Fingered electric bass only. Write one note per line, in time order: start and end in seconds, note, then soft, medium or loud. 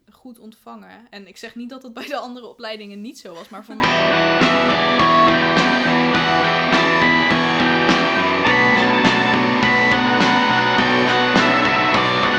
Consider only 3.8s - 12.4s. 3.83 4.07 E2 loud
4.12 4.36 E2 medium
4.40 4.89 E2 medium
4.99 5.72 E2 loud
5.85 6.10 E2 loud
6.14 6.39 E2 loud
6.43 6.67 E2 loud
6.71 7.20 E2 loud
7.30 8.03 E2 loud
8.17 8.41 F#2 medium
8.47 8.71 B1 loud
8.75 8.99 B1 loud
9.03 9.52 B1 loud
9.62 10.35 B1 loud
10.49 10.73 B1 medium
10.78 11.02 B1 loud
11.07 11.31 B1 medium
11.36 11.84 B1 loud
11.94 12.18 B1 medium
12.23 12.39 C#2 loud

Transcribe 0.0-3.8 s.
goed ontvangen. En ik zeg niet dat het bij de andere opleidingen niet zo was, maar voor